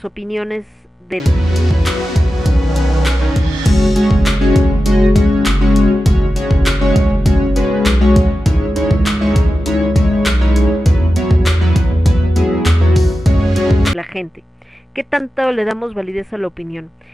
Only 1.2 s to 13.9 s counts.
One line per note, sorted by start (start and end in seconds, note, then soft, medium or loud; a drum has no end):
1.20 2.42 C#3 medium
1.26 1.89 E2 loud
1.26 1.56 F#3 medium
1.26 3.64 B3 medium
1.26 1.56 E4 medium
1.26 2.45 F#4 medium
1.26 1.56 B4 medium
1.26 kick loud
1.26 closed hi-hat medium
1.56 closed hi-hat medium
1.71 2.01 F#3 medium
1.71 2.01 E4 medium
1.71 2.01 B4 medium
1.71 kick medium
1.86 clap loud
1.86 closed hi-hat loud
2.16 2.26 E2 medium
2.16 2.46 F#3 medium
2.16 2.46 E4 medium
2.16 2.45 B4 medium
2.16 kick loud
2.16 closed hi-hat medium
2.31 2.41 C2 medium
2.46 3.30 B1 loud
2.46 2.70 D#3 medium
2.46 3.65 D#3 medium
2.46 3.65 C#4 medium
2.46 2.70 C#4 medium
2.46 2.70 B4 loud
2.46 kick loud
2.46 closed hi-hat loud
2.46 reverse cymbal medium
2.76 3.06 D#3 medium
2.76 3.06 C#4 medium
2.76 3.06 B4 loud
2.76 closed hi-hat medium
3.06 clap loud
3.06 closed hi-hat medium
3.21 3.51 D#3 medium
3.21 3.51 C#4 medium
3.21 3.51 D#4 medium
3.36 kick medium
3.36 closed hi-hat medium
3.66 3.97 F#1 medium
3.66 3.86 G#3 medium
3.66 3.86 C#4 medium
3.66 3.86 F#4 medium
3.66 3.86 C#5 loud
3.66 kick loud
3.66 closed hi-hat loud
3.66 crash loud
3.96 4.26 G#3 medium
3.96 4.26 C#4 medium
3.96 4.26 F#4 medium
3.96 4.26 C#5 medium
3.96 closed hi-hat medium
4.11 4.53 F#1 loud
4.11 kick medium
4.26 clap loud
4.26 closed hi-hat loud
4.41 4.71 G#3 loud
4.41 4.71 C#4 medium
4.41 4.71 F#4 medium
4.41 4.71 C#5 loud
4.56 kick loud
4.56 closed hi-hat medium
4.71 5.23 F#1 medium
4.86 5.06 G#3 medium
4.86 5.06 C#4 medium
4.86 5.06 F#4 medium
4.86 5.06 D#5 loud
4.86 closed hi-hat loud
5.16 5.46 G#3 medium
5.16 5.46 C#4 medium
5.16 5.46 F#4 medium
5.16 5.46 C#5 loud
5.16 kick loud
5.16 closed hi-hat medium
5.46 5.88 F#1 medium
5.46 clap loud
5.46 closed hi-hat loud
5.61 5.91 G#3 medium
5.61 5.91 C#4 medium
5.61 5.91 F#4 medium
5.61 5.91 C#5 loud
5.76 closed hi-hat medium
6.06 6.37 F#1 loud
6.06 6.26 G#3 medium
6.06 6.26 C#4 medium
6.06 6.26 F#4 medium
6.06 6.26 C#5 loud
6.06 kick loud
6.06 closed hi-hat loud
6.36 6.66 G#3 medium
6.36 6.66 C#4 medium
6.36 6.66 F#4 medium
6.36 6.66 C#5 loud
6.36 closed hi-hat medium
6.51 6.93 F#1 loud
6.51 kick medium
6.66 clap loud
6.66 closed hi-hat loud
6.81 7.11 G#3 loud
6.81 7.11 C#4 medium
6.81 7.11 F#4 medium
6.81 7.11 C#5 loud
6.96 kick loud
6.96 closed hi-hat medium
7.11 7.63 F#1 medium
7.26 7.46 G#3 medium
7.26 7.46 C#4 medium
7.26 7.46 F#4 medium
7.26 7.46 C#5 loud
7.26 kick loud
7.26 closed hi-hat loud
7.56 7.86 G#3 medium
7.56 7.86 C#4 medium
7.56 7.86 F#4 medium
7.56 7.86 B4 loud
7.56 closed hi-hat medium
7.86 8.28 B1 loud
7.86 clap loud
7.86 closed hi-hat loud
8.01 8.31 G#3 medium
8.01 8.31 C#4 medium
8.01 8.31 F#4 medium
8.01 8.31 C#5 loud
8.16 kick loud
8.16 closed hi-hat medium
8.46 8.77 C#2 loud
8.46 8.66 G#3 medium
8.46 8.66 D#4 medium
8.46 8.66 E4 medium
8.46 8.66 C#5 loud
8.46 kick loud
8.46 closed hi-hat loud
8.76 9.06 G#3 medium
8.76 9.06 D#4 medium
8.76 9.06 E4 medium
8.76 9.06 C#5 medium
8.76 closed hi-hat medium
8.91 9.33 C#2 loud
8.91 kick medium
9.06 clap loud
9.06 closed hi-hat loud
9.21 9.51 G#3 loud
9.21 9.51 D#4 medium
9.21 9.51 E4 medium
9.21 9.51 C#5 loud
9.36 kick loud
9.36 closed hi-hat medium
9.51 10.03 C#2 medium
9.66 9.86 G#3 medium
9.66 9.86 D#4 medium
9.66 9.86 E4 medium
9.66 9.86 C#5 loud
9.66 closed hi-hat loud
9.96 10.26 G#3 medium
9.96 10.26 D#4 medium
9.96 10.26 E4 medium
9.96 10.26 C#5 loud
9.96 kick loud
9.96 closed hi-hat medium
10.26 10.68 B1 loud
10.26 clap loud
10.26 closed hi-hat loud
10.41 10.71 G#3 medium
10.41 10.71 D#4 medium
10.41 10.71 E4 medium
10.41 10.71 C#5 loud
10.56 closed hi-hat medium
10.86 11.17 E2 medium
10.86 11.06 F#3 medium
10.86 11.06 B3 medium
10.86 11.06 E4 medium
10.86 11.06 B4 loud
10.86 kick loud
10.86 closed hi-hat loud
11.16 11.46 F#3 medium
11.16 11.46 B3 medium
11.16 11.46 E4 medium
11.16 11.46 C#5 loud
11.16 closed hi-hat medium
11.31 11.73 E2 loud
11.31 kick medium
11.46 clap loud
11.46 closed hi-hat loud
11.61 11.91 F#3 medium
11.61 11.91 B3 medium
11.61 11.91 E4 medium
11.61 11.91 B4 loud
11.76 kick loud
11.76 closed hi-hat medium
11.91 12.43 E2 medium
12.06 12.26 F#3 medium
12.06 12.26 B3 medium
12.06 12.26 E4 medium
12.06 12.26 B4 loud
12.06 kick loud
12.06 closed hi-hat loud
12.36 12.66 F#3 medium
12.36 12.66 B3 medium
12.36 12.66 E4 medium
12.36 12.66 G#4 loud
12.36 closed hi-hat medium
12.66 13.08 E2 loud
12.66 clap loud
12.66 closed hi-hat loud
12.81 13.11 F#3 medium
12.81 13.11 B3 medium
12.81 13.11 E4 medium
12.81 13.11 F#4 medium
12.96 kick loud
12.96 open hi-hat medium
13.26 13.57 F#2 loud
13.26 13.93 F#3 medium
13.26 13.46 G#3 medium
13.26 13.93 C#4 medium
13.26 13.46 C#4 medium
13.26 13.46 F#4 medium
13.26 13.93 G#4 medium
13.26 13.46 C#5 loud
13.26 kick loud
13.26 closed hi-hat loud
13.56 13.86 G#3 medium
13.56 13.86 C#4 medium
13.56 13.86 F#4 medium
13.56 13.86 C#5 loud
13.56 closed hi-hat medium
13.71 13.93 F#2 loud
13.71 kick medium
13.86 clap loud
13.86 closed hi-hat loud